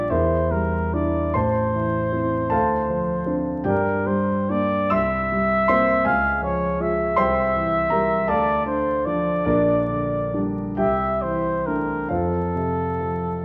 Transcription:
Already playing: A#1 G3 D4 F4 G4 D5 G5
0.10 E2 E4 A#4 C5 E5
0.51 G3 A#4
0.93 D4 E4 D5
1.34 A1 C5 A5 C6
1.74 E3
2.13 C4 E4
2.50 D2 A4 F5 A5
2.90 F3
3.26 C4 D4
3.64 G2 G4 A#4 D5 G5
4.06 G3 C5
4.49 A#3 D4 D5
4.90 C2 E5 C6 E6
5.32 G3
5.68 A#3 C4 C5 C6
6.05 C#2 G#4 F5 G#5
6.42 F3 C#5
6.80 G#3 F4 E5
7.16 C2 C5 G5 C6
7.55 E3
7.90 G3 G4 A#4 A#5
8.28 D2 A4 D5 F5 A5
8.66 D3 C5
9.05 F3 D4 D5
9.45 A#1 D4 A#4 D5
9.88 D3
10.34 G3 D4
10.77 C2 G4 E5 G5
11.22 E3 C5
11.66 A3 D4 A#4
12.09 F2 F4 A4 C5 F5
12.55 C3
13.00 F3

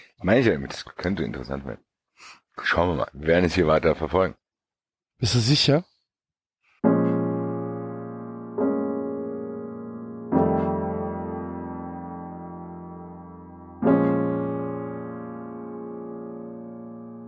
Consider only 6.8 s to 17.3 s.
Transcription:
6.84 A#2 F3 G#3 C#4
8.58 G#3 A#3 C#4
10.32 F2 D#3 G3
10.36 A3
13.82 A#2 F3 G#3
13.87 C#4

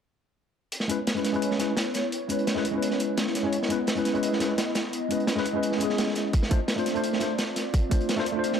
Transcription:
0.72 B3 E4 C#5, closed hi-hat
0.80 snare
0.88 G#3 C#4 E4 B4, closed hi-hat
1.07 snare, closed hi-hat
1.15 G#3 C#4 E4 B4, closed hi-hat
1.25 snare, closed hi-hat
1.32 G#3 C#4 E4 B4, closed hi-hat
1.42 closed hi-hat
1.51 snare
1.58 G#3 C#4 E4 B4, snare, closed hi-hat
1.77 snare, closed hi-hat
1.94 snare, closed hi-hat
2.12 closed hi-hat
2.28 G#3 C#4 E4 B4, closed hi-hat
2.39 closed hi-hat
2.47 snare, closed hi-hat
2.55 G#3 C#4 E4 B4, snare
2.65 closed hi-hat
2.71 G#3 C#4
2.75 E4 B4
2.82 closed hi-hat
2.91 snare
3.00 closed hi-hat
3.17 snare, closed hi-hat
3.27 snare
3.35 snare, closed hi-hat
3.43 G#3 C#4 E4 C#5
3.52 D#5, closed hi-hat
3.63 snare
3.69 G#3 C#4 E4 B4, closed hi-hat
3.87 snare, closed hi-hat
3.96 G#3 C#4 E4 B4, closed hi-hat
4.05 snare, closed hi-hat
4.13 G#3 C#4 E4 B4, closed hi-hat
4.23 closed hi-hat
4.33 snare
4.39 G#3 C#4 E4 B4, snare, closed hi-hat
4.58 snare, closed hi-hat
4.75 snare, closed hi-hat
4.93 closed hi-hat
5.09 G#3 C#4 E4 B4, closed hi-hat
5.20 closed hi-hat
5.27 snare, closed hi-hat
5.36 G#3 C#4 E4 B4, snare
5.45 closed hi-hat
5.53 G#3 C#4 E4 B4
5.63 closed hi-hat
5.72 snare
5.78 G#3 C#4, closed hi-hat
5.82 E4 G#4
5.89 snare
5.98 snare, closed hi-hat
6.07 snare
6.15 snare, closed hi-hat
6.33 C4 F4 D5, kick, closed hi-hat
6.43 snare
6.49 A3 D4 F4 C5, kick, closed hi-hat
6.68 snare, closed hi-hat
6.76 A3 D4 F4 C5, closed hi-hat
6.86 snare, closed hi-hat
6.94 A3 D4 F4 C5, closed hi-hat
7.04 closed hi-hat
7.13 snare
7.20 A3 D4 F4 C5, snare, closed hi-hat
7.38 snare, closed hi-hat
7.56 snare, closed hi-hat
7.74 kick, closed hi-hat
7.90 A3 D4 F4 C5, kick, closed hi-hat
8.01 closed hi-hat
8.09 snare, closed hi-hat
8.16 A3 D4 F4 C5, snare
8.26 closed hi-hat
8.32 A3 D4
8.37 F4 C5
8.44 closed hi-hat
8.53 snare

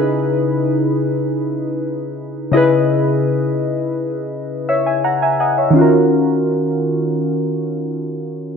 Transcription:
Already playing: C#3 D#4 E4 G#4 B4
2.52 C#3 E4 G#4 D#5
2.57 B4
4.69 C#5 E5
4.86 E5 G#5
5.04 F#5 A#5
5.22 E5 G#5
5.40 D#5 F#5 G#5
5.58 C#5 E5
5.70 D#3 C#4
5.76 F4 F#4
5.81 A#4

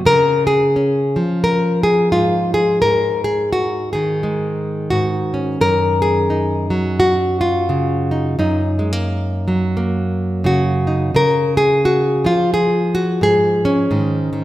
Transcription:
0.05 C#3 A#4
0.47 G#4
0.76 C#4
1.16 F3
1.44 A#4
1.83 G#4
2.12 G#2 F4
2.54 G#4
2.82 G#2 A#4
3.24 G#4
3.53 F#4
3.93 D#3 G#4
4.23 G#3
4.90 G#2 F#4
5.34 C#4
5.61 F#2 A#4
6.02 G#4
6.30 D#4
6.70 F#3
7.00 F#4
7.41 F4
7.69 C#3
8.11 D#4
8.39 F#2 D#4
8.79 G#3
8.93 A#3
9.48 F#3
9.77 A#3
10.44 C#3 F#4
10.87 D#4
11.15 C#3 A#4
11.57 G#4
11.85 F#4
12.24 F3 F4
12.54 G#4
12.95 F#4
13.21 G#2 G#4
13.65 C#4
13.91 G#2 D#3
14.33 D#3

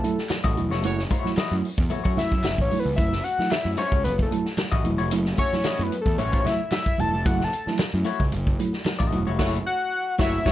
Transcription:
Already playing: A4
0.03 F#3 A3 E4, closed hi-hat, muted conga
0.18 snare
0.29 A3 E4, snare, clap, closed hi-hat, high conga
0.44 A1 A3 E4 F#4 D#5, kick
0.57 E1 F#3 A3 E4, closed hi-hat, high conga
0.71 F1 A3 E4 F#4 C#5, snare
0.84 F#1 F#3 A3 E4 F#4 C#5, closed hi-hat, muted conga
0.99 snare
1.11 A3 E4 F#4 C#5, kick, closed hi-hat
1.25 F#3 A3 E4, muted picked electric bass stroke, snare
1.37 A3 E4 F#4 D#5, muted picked electric bass stroke, snare, clap, closed hi-hat, high conga
1.51 F#2 F#3 A3 E4
1.65 open hi-hat
1.78 E2, kick
1.90 A3 E4 F#4 C#5, closed hi-hat, muted conga
2.04 F#2 A3 E4 F#4 C#5, kick
2.17 F#3 A3 E4 E5, snare, closed hi-hat, muted conga, low conga
2.32 F#2, kick
2.44 F#1 A3 E4, snare, clap, closed hi-hat, high conga
2.58 A1 C#5, kick
2.71 F#3 A3 E4, open hi-hat, high conga
2.79 B4
2.85 C#2, high conga
2.96 F#1 F#3 A3 E4 E5, kick, closed hi-hat, muted conga
3.12 snare
3.24 F#5, closed hi-hat
3.39 F#3 A3 E4, muted picked electric bass stroke, snare
3.51 E5, muted picked electric bass stroke, snare, clap, closed hi-hat, high conga
3.65 F#2 F#3 A3 E4
3.77 A3 E4 F#4 C#5, closed hi-hat
3.92 C#2, kick
4.04 F#1 B4, closed hi-hat, muted conga
4.19 A4, kick
4.31 F#3 A3 E4, closed hi-hat, muted conga
4.46 snare
4.57 A3 E4, snare, clap, closed hi-hat, high conga
4.72 A1 A3 E4 F#4 D#5, kick
4.84 E1 F#3 A3 E4, closed hi-hat, high conga
4.98 F1 A3 E4 F#4 C#5
5.11 F#1 F#3 A3 E4, closed hi-hat, muted conga
5.25 snare
5.38 A3 E4 F#4 C#5, kick, closed hi-hat
5.53 F#3 A3 E4, muted picked electric bass stroke, snare
5.64 A3 E4 F#4 D#5, muted picked electric bass stroke, snare, clap, closed hi-hat, high conga
5.79 F#2 F#3 A3 E4 B4
5.92 closed hi-hat
6.01 A4
6.06 E2, kick
6.18 A1 A3 E4 F#4 C#5, closed hi-hat, muted conga
6.32 A3 E4 F#4 C#5, kick
6.45 F#3 A3 E4 E5, snare, closed hi-hat, muted conga, low conga
6.71 A3 E4 E5, snare, clap, closed hi-hat, high conga
6.86 kick
6.98 E1 F#3 A3 E4 A5, closed hi-hat, high conga
7.14 F1
7.25 F#1 F#3 A3 E4 F#5, kick, closed hi-hat, muted conga
7.41 A5, snare
7.53 closed hi-hat
7.67 F#3 A3 E4, muted picked electric bass stroke, snare
7.78 muted picked electric bass stroke, snare, clap, closed hi-hat, high conga
7.94 F#2 F#3 A3 E4
8.05 A3 E4 F#4 C#5, closed hi-hat
8.20 C#2, kick
8.32 F#1, closed hi-hat, muted conga
8.47 kick
8.59 F#3 A3 E4, closed hi-hat, muted conga
8.73 snare
8.85 A3 E4, snare, clap, closed hi-hat, high conga
8.99 A1 A3 E4 F#4 D#5, kick
9.12 E1 F#3 A3 E4, closed hi-hat, high conga
9.27 F1 A3 E4 F#4 C#5
9.39 F#1 F#3 A3 E4 F#4 C#5, kick, snare, crash
9.66 F#5
10.19 F#1 F#3 A3 E4 F#4 C#5 E5, kick, snare
10.45 F#1 F#3 A3 E4 F#4 C#5, kick, snare, crash

